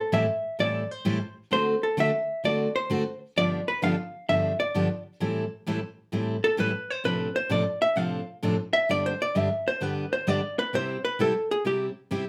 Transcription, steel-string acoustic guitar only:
0.12 0.25 A2 medium
0.12 0.25 E3 medium
0.12 0.25 G3 medium
0.12 0.25 C4 medium
0.12 0.25 E4 medium
0.12 0.25 A4 medium
0.59 0.82 A2 medium
0.59 0.82 E3 medium
0.59 0.82 G3 medium
0.59 0.82 C4 medium
0.59 0.82 E4 medium
0.59 0.83 A4 medium
1.05 1.17 A2 medium
1.05 1.17 E3 medium
1.05 1.17 G3 medium
1.05 1.18 C4 medium
1.05 1.18 E4 medium
1.05 1.18 A4 medium
1.51 1.74 D3 medium
1.51 1.74 A3 medium
1.51 1.75 C4 medium
1.51 1.74 F#4 medium
1.51 1.75 A4 medium
1.97 2.09 D3 medium
1.97 2.10 A3 medium
1.97 2.10 C4 medium
1.97 2.10 F#4 medium
1.97 2.10 A4 medium
2.44 2.67 D3 medium
2.44 2.67 A3 medium
2.44 2.67 C4 medium
2.44 2.67 F#4 medium
2.44 2.67 A4 medium
2.90 3.02 D3 medium
2.90 3.02 A3 medium
2.90 3.02 C4 medium
2.90 3.02 F#4 medium
2.90 3.03 A4 medium
3.37 3.59 G2 medium
3.37 3.59 D3 soft
3.37 3.59 F3 medium
3.37 3.60 B3 medium
3.37 3.60 D4 medium
3.37 3.60 G4 medium
3.82 3.94 G2 medium
3.82 3.94 D3 medium
3.82 3.94 F3 medium
3.82 3.95 B3 medium
3.82 3.95 D4 medium
3.82 3.95 G4 medium
4.29 4.51 G2 medium
4.29 4.51 D3 medium
4.29 4.52 F3 medium
4.29 4.52 B3 medium
4.29 4.52 D4 medium
4.29 4.52 G4 medium
4.74 4.86 G2 medium
4.74 4.87 D3 medium
4.74 4.87 F3 medium
4.74 4.87 B3 medium
4.74 4.87 D4 medium
4.74 4.87 G4 medium
5.20 5.43 A2 medium
5.20 5.43 E3 medium
5.20 5.44 G3 medium
5.20 5.44 C4 medium
5.20 5.44 E4 medium
5.20 5.44 A4 medium
5.67 5.79 A2 medium
5.67 5.79 E3 medium
5.67 5.79 G3 medium
5.67 5.79 C4 medium
5.67 5.79 E4 medium
5.67 5.79 A4 medium
6.12 6.35 A2 medium
6.12 6.35 E3 medium
6.12 6.35 G3 medium
6.12 6.36 C4 medium
6.12 6.36 E4 medium
6.12 6.36 A4 medium
6.57 6.70 A2 medium
6.57 6.70 E3 medium
6.57 6.70 G3 medium
6.57 6.71 C4 medium
6.57 6.71 E4 medium
6.57 6.71 A4 medium
7.04 7.27 A2 medium
7.04 7.27 C3 medium
7.04 7.28 F3 medium
7.04 7.28 C4 medium
7.04 7.28 D4 medium
7.04 7.28 A4 medium
7.49 7.62 A2 medium
7.49 7.62 C3 medium
7.49 7.63 F3 medium
7.49 7.63 C4 medium
7.49 7.63 D4 medium
7.49 7.63 A4 medium
7.96 8.19 A2 medium
7.96 8.19 C3 medium
7.96 8.20 F3 medium
7.96 8.20 C4 medium
7.96 8.20 D4 medium
7.96 8.20 A4 medium
8.43 8.55 A2 medium
8.43 8.55 C3 medium
8.43 8.55 F3 medium
8.43 8.55 C4 medium
8.43 8.55 D4 medium
8.43 8.55 A4 medium
8.89 9.12 G2 medium
8.89 9.12 D3 medium
8.89 9.12 G3 medium
8.89 9.12 B3 medium
8.89 9.12 D4 medium
8.89 9.13 G4 medium
9.35 9.47 G2 medium
9.35 9.47 D3 medium
9.35 9.47 G3 medium
9.35 9.48 B3 medium
9.35 9.48 D4 medium
9.35 9.48 G4 medium
9.81 10.04 G2 medium
9.81 10.04 D3 medium
9.81 10.04 G3 medium
9.81 10.04 B3 medium
9.81 10.04 D4 medium
9.81 10.05 G4 medium
10.27 10.39 G2 medium
10.27 10.39 D3 medium
10.27 10.40 G3 medium
10.27 10.40 B3 medium
10.27 10.40 D4 medium
10.27 10.40 G4 medium
10.73 10.96 C3 medium
10.73 10.97 G3 medium
10.73 10.97 C4 medium
10.73 10.97 E4 medium
10.73 10.97 G4 medium
11.19 11.32 C3 medium
11.19 11.32 G3 medium
11.19 11.32 C4 medium
11.19 11.32 E4 medium
11.19 11.32 G4 medium
11.65 11.88 C3 medium
11.65 11.88 G3 medium
11.65 11.89 C4 medium
11.65 11.89 E4 medium
11.65 11.89 G4 medium
12.11 12.24 C3 medium
12.11 12.24 G3 medium
12.11 12.24 C4 medium
12.11 12.24 E4 medium
12.11 12.24 G4 medium

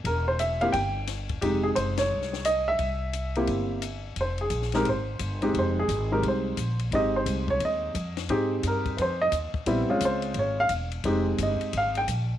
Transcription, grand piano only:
0.06 0.29 A#4 medium
0.28 0.39 C5 medium
0.40 0.62 E5 medium
0.61 0.73 A#3 medium
0.61 0.73 C4 soft
0.61 0.73 E4 medium
0.61 0.73 G4 medium
0.61 0.66 F5 medium
0.72 1.05 G5 medium
1.41 2.39 C3 medium
1.41 2.39 G#3 medium
1.41 2.39 D#4 medium
1.41 1.65 G4 medium
1.63 1.68 G#4 medium
1.75 1.99 C5 medium
1.99 2.47 C#5 medium
2.45 2.66 D#5 medium
2.68 4.01 E5 loud
3.37 3.81 A#3 medium
3.37 3.81 C4 medium
3.37 3.81 E4 medium
3.37 3.81 G4 medium
4.21 4.41 C5 medium
4.41 4.72 G#4 medium
4.74 4.85 G#3 medium
4.74 4.85 C4 medium
4.74 4.86 D#4 medium
4.74 4.86 G4 medium
4.74 4.86 A#4 medium
4.89 5.40 C5 medium
5.42 5.87 G#3 medium
5.42 5.87 C4 medium
5.42 5.87 D#4 medium
5.42 5.87 G4 medium
5.59 5.78 C5 medium
5.79 6.10 G#4 medium
6.12 6.56 G#3 medium
6.12 6.56 C4 medium
6.12 6.56 D#4 soft
6.12 6.56 G4 medium
6.12 6.24 A#4 medium
6.28 6.78 C5 medium
6.93 7.88 G#3 medium
6.93 7.88 C4 medium
6.93 7.88 D#4 medium
6.93 7.89 G4 medium
6.93 7.15 D#5 medium
7.16 7.47 C5 medium
7.50 7.61 C#5 medium
7.65 8.16 D#5 medium
8.30 9.26 C4 medium
8.30 9.26 D#4 medium
8.30 9.26 G4 medium
8.30 9.25 G#4 medium
8.67 8.98 A#4 medium
8.97 8.99 B4 medium
9.02 9.22 C5 medium
9.21 9.33 D#5 medium
9.67 9.87 G3 medium
9.67 9.87 B3 medium
9.67 9.87 C4 medium
9.67 9.87 E4 medium
9.90 10.63 G#3 medium
9.90 10.63 C4 medium
9.90 10.63 C#4 medium
9.90 10.63 F4 medium
10.05 10.36 C5 medium
10.39 10.59 C#5 medium
10.60 10.71 F5 loud
11.05 12.01 G#3 medium
11.05 12.01 C4 medium
11.05 12.01 D#4 medium
11.05 12.01 G4 medium
11.43 11.73 D#5 medium
11.77 11.97 F5 medium
11.97 12.04 G5 medium

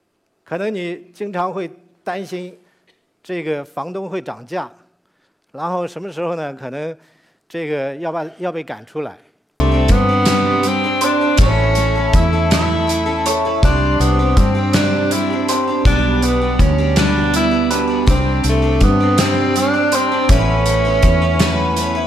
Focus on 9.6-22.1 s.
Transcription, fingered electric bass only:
9.60 9.87 C2 medium
9.90 11.35 G2 medium
11.39 12.10 A1 medium
12.14 13.59 E2 medium
13.63 13.97 C2 loud
14.00 14.34 C2 medium
14.37 15.82 G2 medium
15.85 16.56 B1 medium
16.59 18.04 D2 medium
18.07 18.41 C2 loud
18.44 18.78 C2 medium
18.81 20.26 G2 medium
20.29 21.00 A1 medium
21.03 22.06 E2 loud

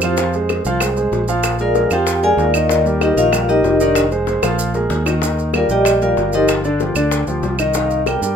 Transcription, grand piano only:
0.03 0.16 F3 medium
0.03 0.16 F4 medium
0.03 0.16 F5 medium
0.18 0.31 F3 medium
0.18 0.31 F4 medium
0.18 0.31 F5 medium
0.35 0.60 G#3 medium
0.35 0.60 G#4 medium
0.35 0.61 C5 medium
0.66 0.79 F3 medium
0.66 0.79 F4 medium
0.66 0.79 F5 medium
0.82 0.94 G#3 medium
0.82 0.94 G#4 medium
0.82 0.95 C5 medium
0.97 1.23 G#3 medium
0.97 1.23 G#4 medium
0.97 1.23 C5 medium
1.28 1.54 F3 medium
1.28 1.54 F4 medium
1.28 1.55 F5 medium
1.60 1.73 G#3 medium
1.60 1.73 G#4 medium
1.60 1.73 A#4 medium
1.76 1.89 G#3 medium
1.76 1.89 G#4 medium
1.76 1.89 A#4 medium
1.91 2.17 F3 medium
1.91 2.17 F4 medium
1.91 2.18 F5 medium
2.23 2.49 G#3 medium
2.23 2.49 G#4 medium
2.23 2.49 A#4 medium
2.54 2.67 D#3 medium
2.54 2.67 D#4 medium
2.54 2.68 D#5 medium
2.70 2.83 D#3 medium
2.70 2.83 D#4 medium
2.70 2.83 D#5 medium
2.86 3.12 G3 medium
2.86 3.12 G4 medium
2.86 3.12 A#4 medium
3.17 3.30 D#3 medium
3.17 3.30 D#4 medium
3.17 3.30 D#5 medium
3.32 3.46 G3 medium
3.32 3.46 G4 medium
3.32 3.46 A#4 medium
3.49 3.75 G3 medium
3.49 3.75 G4 medium
3.49 3.75 A#4 medium
3.81 4.06 D#3 medium
3.81 4.06 D#4 medium
3.81 4.06 D#5 medium
4.12 4.25 G#3 medium
4.12 4.25 G#4 medium
4.12 4.25 C5 medium
4.27 4.40 G#3 medium
4.27 4.41 G#4 medium
4.27 4.41 C5 medium
4.43 4.69 F3 medium
4.43 4.69 F4 medium
4.43 4.70 F5 medium
4.75 5.01 G#3 medium
4.75 5.01 G#4 medium
4.75 5.01 A#4 medium
5.06 5.19 D#3 medium
5.06 5.20 D#4 medium
5.06 5.20 D#5 medium
5.23 5.48 D#3 medium
5.23 5.48 D#4 medium
5.23 5.49 D#5 medium
5.54 5.67 G3 medium
5.54 5.67 G4 medium
5.54 5.67 A#4 medium
5.71 5.96 G3 medium
5.71 5.96 G4 medium
5.71 5.96 A#4 medium
6.02 6.27 G3 medium
6.02 6.28 G4 medium
6.02 6.28 A#4 medium
6.34 6.59 F3 medium
6.34 6.60 F4 medium
6.34 6.60 G4 medium
6.65 6.77 D3 medium
6.65 6.77 D4 medium
6.65 6.78 D5 medium
6.81 6.94 F3 medium
6.81 6.94 F4 medium
6.81 6.94 G4 medium
6.96 7.22 D3 medium
6.96 7.22 D4 medium
6.96 7.22 D5 medium
7.27 7.53 F3 medium
7.27 7.54 F4 medium
7.27 7.54 G4 medium
7.59 7.72 D#3 medium
7.59 7.72 D#4 medium
7.59 7.72 D#5 medium
7.75 8.01 D#3 medium
7.75 8.01 D#4 medium
7.75 8.01 D#5 medium
8.06 8.19 G3 medium
8.06 8.19 G4 medium
8.06 8.20 A#4 medium
8.22 8.35 G3 medium
8.22 8.35 G4 medium
8.22 8.35 A#4 medium

